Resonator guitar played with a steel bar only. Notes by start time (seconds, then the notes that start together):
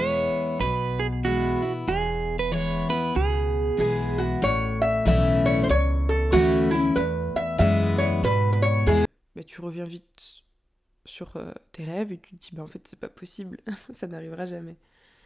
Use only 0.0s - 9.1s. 3.80 G#4
4.18 F#4
4.44 C#5
4.82 E5
5.08 E5
5.46 C#5
5.63 C5
5.70 C#5
6.09 A4
6.33 F#4
6.71 E4
6.96 B4
7.36 E5
7.59 E5
7.98 C#5
8.25 B4
8.53 B4
8.62 C#5
8.87 G#4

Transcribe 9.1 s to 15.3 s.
bah, tu reviens vite sur euh, tes rêves et tu te dis bah en fait c'est pas possible, ça n'arrivera jamais.